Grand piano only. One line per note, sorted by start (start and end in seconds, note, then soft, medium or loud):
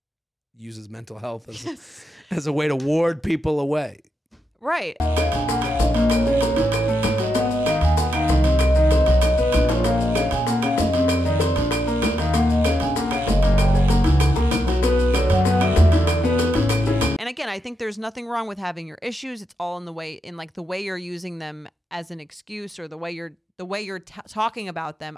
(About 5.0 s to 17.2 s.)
5.00 5.12 A#2 medium
5.00 5.12 A#3 medium
5.17 5.43 C#3 medium
5.17 5.43 C#4 medium
5.48 5.61 A#2 medium
5.48 5.61 A#3 medium
5.64 5.89 C#3 medium
5.64 5.90 C#4 medium
5.95 6.20 A#2 medium
5.95 6.21 A#3 medium
6.26 6.39 C#3 medium
6.26 6.39 C#4 medium
6.42 6.55 A#3 medium
6.42 6.55 A#4 medium
6.57 6.83 E3 medium
6.57 6.83 E4 medium
6.88 7.14 A3 medium
6.88 7.14 A4 medium
7.19 7.32 F#3 medium
7.19 7.33 F#4 medium
7.34 7.60 B2 medium
7.34 7.61 B3 medium
7.66 7.92 D#3 medium
7.66 7.92 D#4 medium
7.98 8.11 B2 medium
7.98 8.11 B3 medium
8.13 8.39 D#3 medium
8.13 8.39 D#4 medium
8.44 8.70 C3 medium
8.44 8.70 C4 medium
8.76 8.88 D#3 medium
8.76 8.88 D#4 medium
8.91 9.04 C4 medium
8.91 9.04 C5 medium
9.07 9.32 F#3 medium
9.07 9.32 F#4 medium
9.38 9.63 B3 medium
9.38 9.64 B4 medium
9.69 9.82 F3 medium
9.69 9.82 F4 medium
9.85 10.10 A#2 medium
9.85 10.10 A#3 medium
10.16 10.42 C#3 medium
10.16 10.42 C#4 medium
10.47 10.60 A#2 medium
10.47 10.60 A#3 medium
10.63 10.88 C#3 medium
10.63 10.88 C#4 medium
10.94 11.19 C3 medium
10.94 11.19 C4 medium
11.25 11.38 D#3 medium
11.25 11.38 D#4 medium
11.40 11.53 C4 medium
11.40 11.53 C5 medium
11.56 11.81 F3 medium
11.56 11.82 F4 medium
11.87 12.13 A#3 medium
11.87 12.13 A#4 medium
12.18 12.31 D#3 medium
12.18 12.31 D#4 medium
12.34 12.60 A#2 medium
12.34 12.60 A#3 medium
12.65 12.91 C#3 medium
12.65 12.91 C#4 medium
12.96 13.09 A#2 medium
12.96 13.09 A#3 medium
13.12 13.37 C#3 medium
13.12 13.37 C#4 medium
13.43 13.68 A#2 medium
13.43 13.69 A#3 medium
13.74 13.87 C#3 medium
13.74 13.87 C#4 medium
13.89 14.02 A#3 medium
13.89 14.03 A#4 medium
14.04 14.30 E3 medium
14.04 14.30 E4 medium
14.36 14.62 A#3 medium
14.36 14.62 A#4 medium
14.67 14.80 F#3 medium
14.67 14.81 F#4 medium
14.83 15.09 B2 medium
14.83 15.09 B3 medium
14.83 15.09 B4 medium
15.14 15.40 D3 medium
15.14 15.40 D4 medium
15.14 15.40 F#4 medium
15.45 15.58 B2 medium
15.45 15.58 B3 medium
15.45 15.59 B4 medium
15.61 15.86 D3 medium
15.61 15.87 D4 medium
15.61 15.87 F#4 medium
15.92 16.18 D3 medium
15.92 16.18 D4 medium
15.92 16.18 E4 medium
16.23 16.49 B2 medium
16.23 16.49 B3 medium
16.23 16.50 B4 medium
16.55 16.80 C#3 medium
16.55 16.80 C#4 medium
16.55 16.80 E4 medium
16.87 17.12 C#3 medium
16.87 17.12 C#4 medium
16.87 17.12 E4 medium